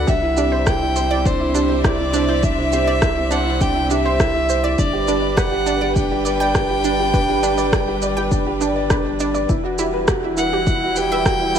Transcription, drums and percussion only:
0.08 kick, shaker
0.37 shaker
0.67 kick, cross-stick, shaker
0.96 shaker
1.25 kick, shaker
1.55 shaker
1.84 kick, cross-stick, shaker
2.14 shaker
2.43 kick, shaker
2.73 shaker
3.02 kick, cross-stick, shaker
3.31 shaker
3.61 kick, shaker
3.91 shaker
4.20 kick, cross-stick, shaker
4.49 shaker
4.78 kick, shaker
5.08 shaker
5.37 kick, cross-stick, shaker
5.67 shaker
5.96 kick, shaker
6.26 shaker
6.55 kick, cross-stick, shaker
6.84 shaker
7.14 kick, shaker
7.43 shaker
7.58 shaker
7.73 kick, cross-stick, shaker
8.02 shaker
8.31 kick, shaker
8.61 shaker
8.90 kick, cross-stick, shaker
9.20 shaker
9.35 shaker
9.49 kick, shaker
9.78 shaker
10.08 kick, cross-stick, shaker
10.37 shaker
10.67 kick, shaker
10.96 shaker
11.26 kick, cross-stick, shaker
11.55 shaker

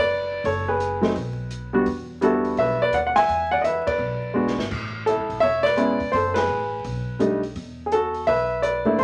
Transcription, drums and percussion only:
0.45 kick, open hi-hat
0.80 closed hi-hat
1.03 snare, open hi-hat
1.16 kick, open hi-hat
1.51 closed hi-hat
1.86 kick, open hi-hat
2.22 closed hi-hat
2.45 open hi-hat
2.57 kick, open hi-hat
2.93 closed hi-hat
3.16 snare, open hi-hat
3.29 kick, open hi-hat
3.64 closed hi-hat
3.87 kick, ride
4.48 snare
4.59 snare
4.71 kick, crash
5.07 closed hi-hat
5.30 open hi-hat
5.42 kick, open hi-hat
5.65 snare
5.77 closed hi-hat
6.00 kick, open hi-hat
6.13 kick, open hi-hat
6.36 snare, ride
6.84 kick, open hi-hat
7.20 closed hi-hat
7.43 open hi-hat
7.56 kick, open hi-hat
7.92 closed hi-hat
8.14 open hi-hat
8.27 kick, open hi-hat
8.63 closed hi-hat
8.99 kick, open hi-hat

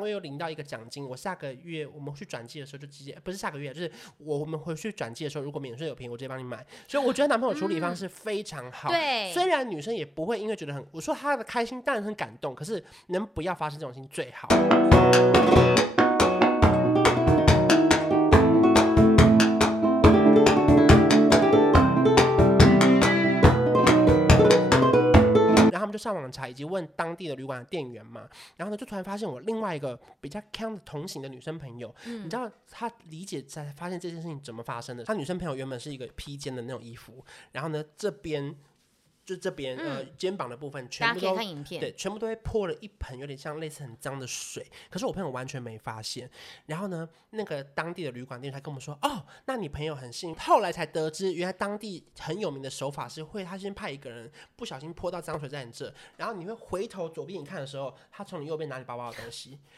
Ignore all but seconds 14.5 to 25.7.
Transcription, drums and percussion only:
14.50 clap
14.71 clap
14.92 cajon bass
15.13 clap
15.35 cajon slap
15.56 cajon bass
15.77 cajon slap, clap
15.99 cajon slap
16.20 cajon slap, clap
16.62 cajon bass, cajon slap
17.05 cajon slap, clap
17.27 cajon bass
17.48 cajon bass, clap
17.70 clap
17.91 cajon slap, clap
18.33 cajon bass, cajon slap
18.76 cajon slap, clap
18.97 cajon bass
19.18 cajon bass, clap
19.40 clap
19.61 cajon slap, clap
20.04 cajon bass, cajon slap
20.46 cajon slap, clap
20.68 cajon bass
20.89 cajon bass, clap
21.11 clap
21.32 cajon slap, clap
21.75 cajon bass, cajon slap
22.17 cajon slap, clap
22.39 cajon bass
22.60 cajon bass, clap
22.81 clap
23.02 cajon slap, clap
23.44 cajon bass
23.87 cajon slap, clap
24.08 cajon bass
24.30 cajon bass, clap
24.51 clap
24.72 cajon slap, clap
25.14 cajon bass, cajon slap
25.57 cajon slap, clap

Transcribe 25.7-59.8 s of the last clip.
然后他们就上网查以及问当地的旅馆的店员嘛，然后呢就突然发现我另外一个比较 kind 的同行的女生朋友，嗯、你知道她理解才发现这件事情怎么发生的？她女生朋友原本是一个披肩的那种衣服，然后呢这边。就这边呃肩膀的部分全部都对，全部都会泼了一盆有点像类似很脏的水，可是我朋友完全没发现。然后呢，那个当地的旅馆店才跟我们说，哦，那你朋友很幸运。后来才得知，原来当地很有名的手法是会，他先派一个人不小心泼到脏水在你这，然后你会回头左边你看的时候，他从你右边拿你包包的东西，